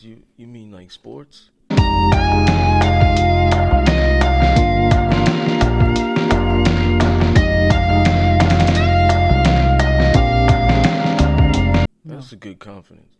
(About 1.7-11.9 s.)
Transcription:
1.77 fingered electric bass F1, tine electric piano G#3 D#4 G4, analog synth pad F4 D#5 F5, electric slide guitar A#5, kick, closed hi-hat, darbuka tek
2.12 electric slide guitar G#5, kick, closed hi-hat, darbuka tek
2.30 tine electric piano G#3 D#4 G#4, darbuka tek
2.46 snare, closed hi-hat, darbuka tek
2.81 electric slide guitar F5, closed hi-hat, darbuka tek
3.00 kick, darbuka tek
3.16 closed hi-hat, darbuka tek
3.51 closed hi-hat, darbuka tek
3.71 fingered electric bass C2, darbuka tek
3.86 electric slide guitar D#5, snare, closed hi-hat, darbuka tek
4.21 electric slide guitar F5, closed hi-hat, darbuka tek
4.40 snare, darbuka tek
4.56 fingered electric bass G1, tine electric piano A#3 D4 F4, analog synth pad G4 F5 A#5, kick, closed hi-hat, darbuka tek
4.91 kick, closed hi-hat, darbuka tek
5.09 tine electric piano A#3 D4, snare, darbuka tek
5.13 tine electric piano F4
5.26 snare, closed hi-hat, darbuka tek
5.46 snare
5.61 fingered electric bass A#1, closed hi-hat, darbuka tek
5.80 kick, darbuka tek
5.96 closed hi-hat, darbuka tek
6.16 snare
6.29 fingered electric bass F1, tine electric piano A#3 D4 F4, closed hi-hat, darbuka tek
6.50 darbuka tek
6.65 snare, closed hi-hat, darbuka tek
7.00 snare, closed hi-hat, darbuka tek
7.20 snare, darbuka tek
7.35 fingered electric bass F1, tine electric piano G#3 D#4 G4, analog synth pad F4 D#5 F5, electric slide guitar D#5, kick, closed hi-hat, darbuka tek
7.70 electric slide guitar F5, kick, closed hi-hat, darbuka tek
7.89 tine electric piano G#3 D#4, darbuka tek
7.93 tine electric piano G#4
8.05 snare, closed hi-hat, darbuka tek
8.40 snare, closed hi-hat, darbuka tek
8.50 snare, closed hi-hat
8.60 snare, closed hi-hat, darbuka tek
8.67 snare, closed hi-hat
8.75 electric slide guitar F5, closed hi-hat, darbuka tek
9.09 closed hi-hat, darbuka tek
9.29 fingered electric bass C2, darbuka tek
9.45 snare, closed hi-hat, darbuka tek
9.79 electric slide guitar D#5, closed hi-hat, darbuka tek
9.98 snare, darbuka tek
10.14 fingered electric bass A#1, analog synth pad G#3 D5 A#5, tine electric piano C4 D4 G4, electric slide guitar F5, kick, closed hi-hat, darbuka tek
10.48 kick, closed hi-hat, darbuka tek
10.68 tine electric piano C4 D4, snare, darbuka tek
10.72 tine electric piano G#4
10.84 snare, closed hi-hat, darbuka tek
11.04 snare
11.19 fingered electric bass D2, closed hi-hat, darbuka tek
11.38 kick, darbuka tek
11.54 fingered electric bass F1, closed hi-hat, darbuka tek
11.74 snare

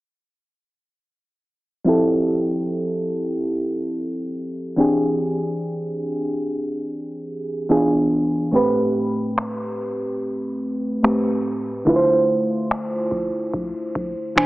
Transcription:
1.84 fm electric piano F3 C4 E4 G4
1.89 fm electric piano A4
4.76 fm electric piano E3 C4 D4 G4
4.80 fm electric piano G#4
7.69 fm electric piano E3 B3 D4 F4 G#4
8.51 fm electric piano A2 A3 C4 G4
8.56 fm electric piano B4
9.38 finger snap
11.03 fm electric piano A2 A3 C4 G4 B4, finger snap
11.85 fm electric piano D3 A3 E4 F4, kick
11.89 fm electric piano B4
11.96 fm electric piano C5
12.71 finger snap
13.11 kick
13.53 kick
13.95 kick
14.36 fm electric piano B2 E3 D4 C5 G#5, finger snap

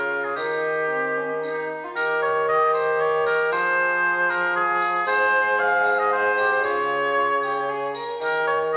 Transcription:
Already playing: bassoon C#3, violin F4, oboe A#4
0.24 oboe G#4
0.36 bassoon D#3, violin D#4, oboe G4, tambourine
0.90 violin C4
1.17 violin C#4
1.43 violin D#4, tambourine
1.84 violin F4
1.96 bassoon D#3, violin G4, oboe A#4, tambourine
2.22 oboe C#5
2.49 violin G4, oboe D#5
2.74 oboe C5, tambourine
3.00 oboe C#5
3.26 oboe A#4, tambourine
3.52 bassoon F3, violin G#4, oboe C5, tambourine
4.30 oboe A#4, tambourine
4.55 violin G#4, oboe G#4
4.82 tambourine
5.06 bassoon G#2, violin G#4, oboe C5, tambourine
5.60 oboe F5
5.86 tambourine
5.99 oboe D#5
6.11 violin G#4, oboe C5
6.38 violin G4, tambourine
6.63 bassoon C#3, violin F4, oboe C#5, tambourine
7.16 violin F4
7.43 violin G4, tambourine
7.69 violin G#4
7.95 violin A#4, tambourine
8.20 bassoon D#3, violin G4, oboe A#4, tambourine
8.47 oboe C#5
8.73 oboe D#5

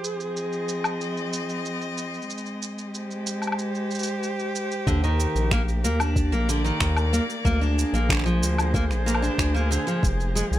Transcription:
Already playing: string quartet F3 G#4 C5
0.04 shaker
0.12 string quartet C4
0.20 shaker
0.35 string quartet D#5, shaker
0.53 shaker
0.69 shaker
0.84 low woodblock, shaker
1.01 shaker
1.17 shaker
1.33 shaker
1.49 shaker
1.65 shaker
1.81 shaker
1.98 shaker
2.14 shaker
2.22 shaker
2.30 string quartet G#3, shaker
2.38 shaker
2.46 shaker
2.62 shaker
2.78 shaker
2.87 string quartet G4
2.94 string quartet C5, shaker
3.11 shaker
3.27 shaker
3.42 low woodblock, shaker
3.47 low woodblock
3.52 low woodblock
3.59 shaker
3.75 shaker
3.91 shaker
3.95 shaker
3.99 shaker
4.03 shaker
4.23 shaker
4.39 shaker
4.55 shaker
4.72 shaker
4.87 analog synth bass D#2, steel-string acoustic guitar D3, kick, shaker
4.97 string quartet A#3
5.04 steel-string acoustic guitar D#3, shaker
5.20 shaker
5.35 analog synth bass A#1, shaker
5.51 steel-string acoustic guitar A#3, finger snap, kick, shaker
5.69 shaker
5.84 analog synth bass D#2, steel-string acoustic guitar A#3, shaker
6.00 steel-string acoustic guitar D4, string quartet D5, low woodblock, shaker
6.16 kick, shaker
6.32 analog synth bass A#1, steel-string acoustic guitar A#3, shaker
6.49 steel-string acoustic guitar D3, shaker
6.64 steel-string acoustic guitar D#3, shaker
6.80 analog synth bass D#2, finger snap, kick, shaker
6.97 low woodblock, shaker
7.13 steel-string acoustic guitar A#3, shaker
7.30 shaker
7.45 analog synth bass D2, string quartet D3, steel-string acoustic guitar A#3, kick, shaker
7.61 steel-string acoustic guitar D4, string quartet G#4, shaker
7.79 shaker
7.93 analog synth bass A#1, steel-string acoustic guitar A#3, string quartet C5, shaker
8.09 steel-string acoustic guitar D3, finger snap, kick, shaker
8.12 finger snap
8.15 finger snap
8.17 finger snap
8.19 finger snap
8.21 finger snap
8.24 steel-string acoustic guitar F3, finger snap, shaker
8.42 analog synth bass D2, shaker
8.58 low woodblock, shaker
8.74 steel-string acoustic guitar A#3, kick, shaker
8.90 analog synth bass A#1, finger snap, shaker
9.06 steel-string acoustic guitar A#3, shaker
9.15 low woodblock
9.22 steel-string acoustic guitar D4, shaker
9.38 analog synth bass D2, finger snap, kick, shaker
9.54 steel-string acoustic guitar A#3, shaker
9.71 steel-string acoustic guitar D3, shaker
9.87 steel-string acoustic guitar F3, shaker
10.03 analog synth bass F1, string quartet F3, kick, shaker
10.21 shaker
10.35 steel-string acoustic guitar G#3, shaker
10.51 analog synth bass C2, string quartet C4, shaker

